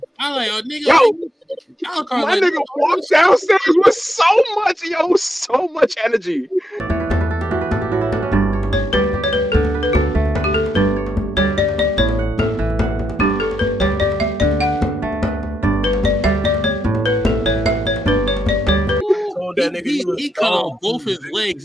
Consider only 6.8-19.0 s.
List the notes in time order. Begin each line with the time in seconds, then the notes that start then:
Already playing: A2 B3 E5 F#5 G5
6.80 D5
6.89 E2 E3 C#5, djembe slap, djembe tone
7.00 B4
7.10 E2 A4, djembe slap, djembe bass
7.21 B4, djembe tone
7.31 A4
7.41 G4, djembe slap
7.51 E3 F#4, djembe slap, djembe tone
7.61 B4
7.71 A1 A4, djembe slap, djembe bass
7.81 G4, djembe slap, djembe tone
7.91 A2 F#4, djembe slap
8.01 E4, djembe slap
8.12 D4, djembe slap, djembe tone
8.22 C#4
8.32 G1 G2 D5, djembe bass
8.43 djembe tone
8.53 C#5
8.63 djembe slap
8.73 C#5, djembe slap, djembe bass
8.84 djembe slap
8.93 D2 G3 B4 D5, djembe slap
9.04 djembe tone
9.13 G4, djembe slap, djembe bass
9.24 C#5, djembe slap
9.33 B4, djembe tone
9.52 D2 D3 A4, djembe bass
9.65 djembe slap, djembe tone
9.75 B4
9.83 B4
9.93 D2 F#4 A4, djembe slap, djembe tone, djembe bass
10.15 D2 A3
10.25 djembe tone
10.35 B4, djembe slap, djembe bass
10.44 G4
10.54 A4, djembe tone
10.66 djembe slap
10.75 G1 G2 B4 D5, djembe bass
10.86 djembe tone
10.96 C#5
11.06 djembe slap
11.17 djembe slap, djembe tone, djembe bass
11.28 djembe slap
11.36 D2 G3 C#5 D5, djembe slap
11.48 djembe tone
11.57 G4 D5, djembe slap, djembe bass
11.68 djembe slap
11.78 D5, djembe tone
11.97 A1 A2 C#5, djembe bass
12.09 djembe slap, djembe tone
12.19 F#5
12.38 A1 A4 E5, djembe slap, djembe tone, djembe bass
12.59 A1 E3
12.70 djembe tone
12.79 F#5, djembe slap, djembe bass
12.99 djembe tone
13.09 djembe slap
13.19 G1 G2 G4 D5, djembe bass
13.30 djembe tone
13.40 A4 C#5
13.51 djembe slap
13.59 B4, djembe bass
13.71 djembe slap
13.80 D2 G3 C#5 D5, djembe slap
13.92 djembe tone
14.00 G4 D5, djembe slap, djembe bass
14.12 djembe slap
14.20 E5, djembe tone
14.40 D2 D3 D5, djembe bass
14.51 djembe tone
14.60 B4 F#5
14.81 D2, djembe slap, djembe tone, djembe bass
15.02 D2 A3
15.13 djembe tone
15.23 B4, djembe slap, djembe bass
15.43 djembe tone
15.63 G1 G2 D5, djembe bass
15.73 djembe slap, djembe tone
15.83 B4 C#5
15.93 djembe slap
16.04 D5, djembe tone, djembe bass
16.24 D2 G3 D5 E5, djembe slap
16.34 djembe tone
16.44 G4 D5, djembe bass
16.54 djembe slap
16.64 C#5, djembe slap, djembe tone
16.74 djembe slap
16.84 A1 A2, djembe bass
16.95 djembe slap, djembe tone
17.05 B4 F#5, djembe slap
17.25 A1 A4 E5, djembe slap, djembe tone, djembe bass
17.35 djembe slap
17.45 A1 E3 C#5
17.55 djembe tone
17.66 E5 F#5, djembe slap, djembe bass
17.86 C#5, djembe tone
17.96 djembe slap
18.06 G1 G2 B4 D5, djembe bass
18.16 djembe tone
18.27 C#5
18.37 djembe slap
18.46 D5, djembe slap, djembe tone, djembe bass
18.57 djembe slap
18.67 D2 G3 C#5 D5, djembe slap
18.77 djembe tone
18.87 G4 B4, djembe slap, djembe bass
18.97 djembe slap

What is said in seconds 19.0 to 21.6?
Told he, that nigga he, he was he cut off both his legs.